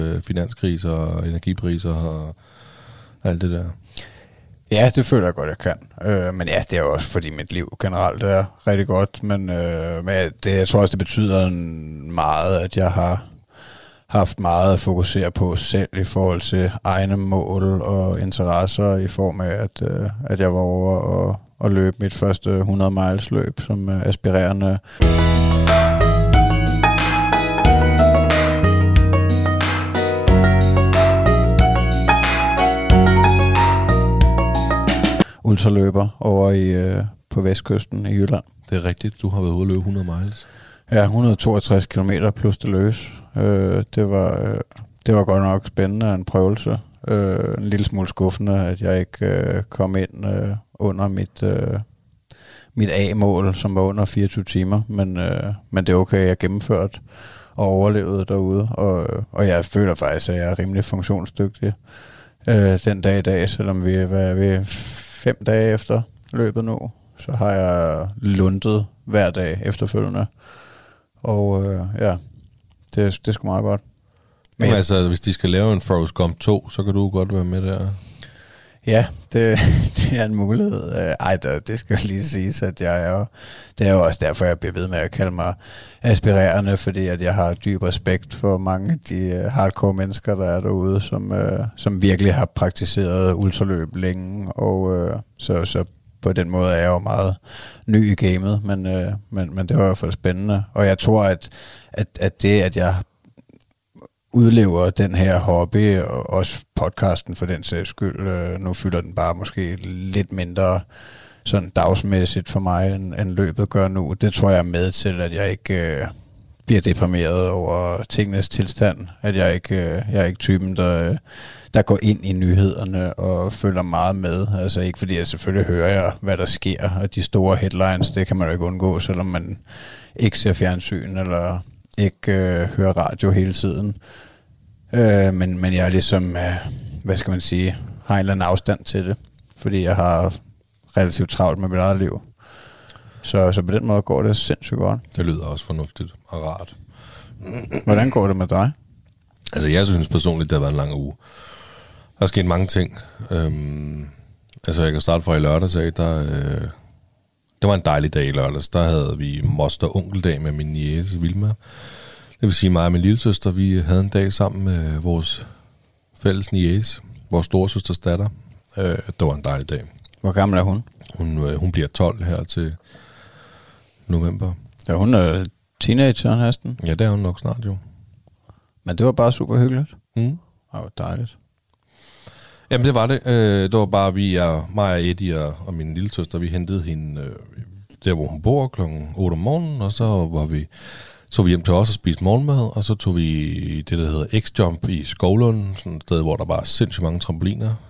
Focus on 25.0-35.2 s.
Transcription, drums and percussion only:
25.02 kick, crash
25.35 tambourine
25.68 clap
26.01 tambourine
26.33 kick
26.67 tambourine
26.99 clap
27.33 tambourine
27.65 kick
27.98 tambourine
28.31 clap
28.63 tambourine
28.96 kick
29.30 tambourine
29.61 clap
29.95 tambourine
30.28 kick
30.61 tambourine
30.94 clap
31.26 tambourine
31.59 kick
31.91 tambourine
32.24 clap
32.57 tambourine
32.90 kick
33.23 tambourine
33.56 clap
33.88 tambourine
34.21 kick
34.55 tambourine
34.87 snare
35.03 snare

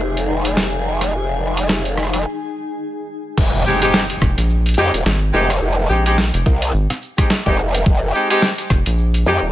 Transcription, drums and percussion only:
0.17 closed hi-hat
0.45 closed hi-hat
0.57 snare
1.01 cross-stick, closed hi-hat
1.57 closed hi-hat
1.69 snare
1.85 closed hi-hat
1.97 cross-stick
2.03 cross-stick
2.07 cross-stick
2.13 cross-stick, closed hi-hat
2.16 cross-stick
2.22 cross-stick
3.38 kick, crash, shaker
3.54 shaker
3.66 shaker
3.81 closed hi-hat, shaker
3.94 snare, shaker
4.10 closed hi-hat
4.21 kick, cross-stick, shaker
4.37 closed hi-hat, shaker
4.49 shaker
4.66 closed hi-hat
4.69 closed hi-hat
4.74 closed hi-hat, shaker
4.78 closed hi-hat
4.83 closed hi-hat
4.88 closed hi-hat
4.94 closed hi-hat, shaker
5.05 snare, shaker
5.21 shaker
5.34 shaker
5.50 cross-stick, closed hi-hat, shaker
5.62 shaker
5.79 shaker
5.90 shaker
6.06 closed hi-hat, shaker
6.18 snare, shaker
6.34 closed hi-hat
6.46 kick, shaker
6.62 closed hi-hat, shaker
6.74 shaker
6.90 cross-stick, closed hi-hat
7.02 shaker
7.17 kick, cross-stick, closed hi-hat, shaker
7.30 snare, shaker
7.46 kick, shaker
7.58 shaker
7.74 closed hi-hat, shaker
7.86 kick, shaker
8.02 shaker
8.14 shaker
8.30 closed hi-hat, shaker
8.42 snare, shaker
8.58 closed hi-hat
8.70 kick, cross-stick, shaker
8.86 closed hi-hat, shaker
8.98 shaker
9.14 closed hi-hat
9.26 shaker
9.42 shaker

